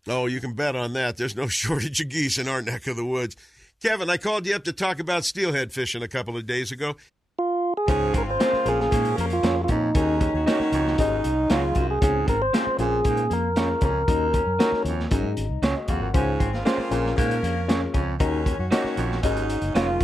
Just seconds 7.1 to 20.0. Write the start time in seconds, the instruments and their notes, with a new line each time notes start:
7.39 tonewheel organ F4
7.77 tonewheel organ G#4
7.88 fingered electric bass C#2, baritone saxophone G#2, saxophone section F3 C#4 G#4, reed electric piano C#4 F4 G#4 C5, clean electric guitar C#4, tonewheel organ G#4, kick, closed hi-hat
8.13 fingered electric bass G#1, clean electric guitar C4, kick, closed hi-hat
8.18 tonewheel organ A#4
8.27 saxophone section C#3 C4 F4, tonewheel organ C5
8.39 saxophone section C#3 A#3 F4, clean electric guitar C4 F4 G#4 C5, reed electric piano C#4 F4 G#4 C5, snare, closed hi-hat
8.53 muted fingered electric bass stroke, snare
8.65 fingered electric bass A#1, baritone saxophone A#2, reed electric piano C4 F4 G#4 A#4, tonewheel organ G#4, closed hi-hat
8.72 reed electric piano C#4
8.81 tonewheel organ G#4, snare
8.91 baritone saxophone G#2, fingered electric bass A#2, saxophone section F3 C#4 A#4, clean electric guitar A#3, kick, closed hi-hat
9.05 closed hi-hat
9.17 fingered electric bass F2, clean electric guitar A#3, tonewheel organ A#4, closed hi-hat
9.30 tonewheel organ F4, closed hi-hat
9.43 fingered electric bass F2, reed electric piano C#4 F4 G#4 A#4, clean electric guitar C#4 F4 G#4 C#5, snare, closed hi-hat
9.64 tonewheel organ F4, closed hi-hat
9.69 baritone saxophone F2, fingered electric bass A#2, clean electric guitar C#4, tonewheel organ D#4, kick
9.94 fingered electric bass D#2, baritone saxophone D#2, saxophone section D#3 C#4 G#4, reed electric piano C#4 D#4 F#4 A#4, clean electric guitar D#4, kick, closed hi-hat
10.21 clean electric guitar C#4, kick, closed hi-hat
10.34 fingered electric bass D#2, saxophone section D#3 C#4 F#4
10.46 saxophone section D#3 C#4 F#4, clean electric guitar A#3 C#4 D#4 F#4 C#5, reed electric piano C#4 D#4 F#4 A#4, snare, closed hi-hat
10.60 muted fingered electric bass stroke, snare
10.72 fingered electric bass C#2, baritone saxophone F2, closed hi-hat
10.87 snare
10.98 fingered electric bass G#1, baritone saxophone D#2, saxophone section G#2 F#3 D#4, reed electric piano C#4 D#4 F#4 G#4, clean electric guitar D#4, kick, closed hi-hat
11.24 fingered electric bass C2, closed hi-hat
11.49 fingered electric bass C#2, saxophone section C#3 G#3 F4, reed electric piano F#3 C#4 D#4 G#4, clean electric guitar C#4 F#4 G#4 C#5, tonewheel organ F4, snare, closed hi-hat
11.75 fingered electric bass C2, baritone saxophone F#2, clean electric guitar F#4, kick, closed hi-hat
11.91 tonewheel organ G#4
12.01 fingered electric bass C#2, baritone saxophone G#2, reed electric piano C4 C#4 F4 G#4, clean electric guitar C#4, tonewheel organ G#4, kick, closed hi-hat
12.28 fingered electric bass G#1, clean electric guitar C4, tonewheel organ A#4, kick, closed hi-hat
12.42 tonewheel organ C5
12.53 clean electric guitar C4 F4 G#4 C5, reed electric piano C4 C#4 F4 G#4, snare, closed hi-hat
12.67 muted fingered electric bass stroke
12.79 fingered electric bass A#1, baritone saxophone A#2, reed electric piano A#3 C#4 F4 G#4, tonewheel organ G#4, closed hi-hat
13.05 baritone saxophone G#2, fingered electric bass A#2, clean electric guitar A#3, kick, closed hi-hat
13.17 closed hi-hat
13.30 fingered electric bass F2, clean electric guitar A#3, tonewheel organ A#4, closed hi-hat
13.56 reed electric piano A#3 C#4 F4 G#4, clean electric guitar C#4 F4 G#4 C#5, snare, closed hi-hat
13.81 fingered electric bass C#2, baritone saxophone F2, clean electric guitar C#4, tonewheel organ A#4, kick, closed hi-hat
14.07 fingered electric bass D#2, baritone saxophone D#2, reed electric piano C#4 D#4 F#4 A#4, clean electric guitar D#4, kick, closed hi-hat
14.34 clean electric guitar C#4, kick, closed hi-hat
14.47 fingered electric bass F#2
14.59 clean electric guitar C#4 F#4 A#4 C#5, reed electric piano C#4 D#4 F#4 A#4, snare, closed hi-hat
14.72 muted fingered electric bass stroke, snare
14.85 fingered electric bass D#2, baritone saxophone F2, closed hi-hat
15.00 snare
15.11 fingered electric bass G#1, baritone saxophone F#2, reed electric piano C#4 D#4 F#4 G#4, clean electric guitar D#4, kick, closed hi-hat
15.23 fingered electric bass G#2
15.37 fingered electric bass G#1, closed hi-hat
15.50 fingered electric bass C2
15.62 fingered electric bass C#2, clean electric guitar C#4 F#4 G#4 C#5, reed electric piano F4 C#5, snare, closed hi-hat
15.77 reed electric piano F#4 D#5
15.88 fingered electric bass D#2, baritone saxophone F2, clean electric guitar F#4, reed electric piano G#4 F5, kick, closed hi-hat
16.00 fingered electric bass G#1, reed electric piano A#4 F#5
16.14 fingered electric bass C#2, baritone saxophone G#2, saxophone section F3 C#4 G#4, reed electric piano C#4 F4 G#4 C5, clean electric guitar C#4, kick, closed hi-hat
16.39 fingered electric bass G#1, clean electric guitar C4, kick, closed hi-hat
16.53 saxophone section C#3 C4 F4, snare
16.65 saxophone section C#3 A#3 F4, clean electric guitar G#3 C4 C#4 F4 C5, reed electric piano C#4 F4 G#4 C5, snare, closed hi-hat
16.78 muted fingered electric bass stroke, snare
16.91 fingered electric bass A#1, baritone saxophone A#2, reed electric piano C#4 F4 G#4 A#4, closed hi-hat
17.06 snare
17.16 baritone saxophone G#2, fingered electric bass A#2, saxophone section F3 C#4 A#4, clean electric guitar A#3, kick, closed hi-hat
17.31 closed hi-hat
17.43 fingered electric bass F2, clean electric guitar A#3, closed hi-hat
17.68 reed electric piano C#4 F4 G#4 C#5, clean electric guitar C#4 F4 G#4 C#5, snare, closed hi-hat
17.94 fingered electric bass C#2, baritone saxophone F2, clean electric guitar C#4, kick, closed hi-hat
18.19 fingered electric bass D#2, baritone saxophone D#2, saxophone section D#3 C#4 G#4, reed electric piano C#4 D#4 F#4 A#4, clean electric guitar D#4, kick, closed hi-hat
18.46 clean electric guitar C#4, kick, closed hi-hat
18.59 fingered electric bass F#2, saxophone section D#3 C#4 F#4
18.71 saxophone section D#3 C#4 F#4, clean electric guitar A#3 C#4 D#4 F#4 C#5, reed electric piano C#4 D#4 F#4 A#4, snare, closed hi-hat
18.84 muted fingered electric bass stroke, snare
18.97 fingered electric bass A#1, baritone saxophone F2, closed hi-hat
19.12 snare
19.23 fingered electric bass G#1, baritone saxophone D#2, saxophone section G#2 F#3 D#4, reed electric piano C#4 D#4 F#4 G#4, clean electric guitar D#4, kick, closed hi-hat
19.37 closed hi-hat
19.50 closed hi-hat
19.62 fingered electric bass F#1, closed hi-hat
19.75 fingered electric bass F1, saxophone section C#3 G#3 F4, reed electric piano F#3 C#4 D#4 A#4, clean electric guitar C#4 F#4 G#4 C#5, tonewheel organ F4, snare, closed hi-hat
20.00 clean electric guitar F#4, closed hi-hat